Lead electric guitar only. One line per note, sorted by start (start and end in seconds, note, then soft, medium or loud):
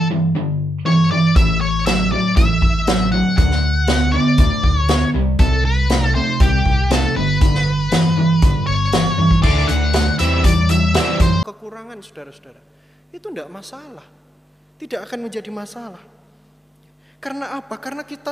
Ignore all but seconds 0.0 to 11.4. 0.86 1.10 C#5 medium
1.11 1.36 D5 medium
1.36 1.60 E5 medium
1.61 1.86 C#5 medium
1.86 2.10 E5 medium
2.12 2.35 D5 medium
2.36 3.08 E5 medium
3.12 3.36 F#5 medium
3.37 4.15 F#5 medium
4.12 4.77 D5 medium
4.77 5.10 C#5 medium
5.40 5.63 A4 medium
5.65 6.15 B4 loud
6.15 6.41 C5 loud
6.41 6.93 G4 medium
6.92 7.16 A4 medium
7.16 8.89 B4 medium
8.67 9.39 C#5 medium
9.43 9.69 D5 medium
9.67 10.15 F#5 medium
10.19 10.44 E5 medium
10.45 10.70 D5 medium
10.71 11.21 E5 medium
11.22 11.43 C5 medium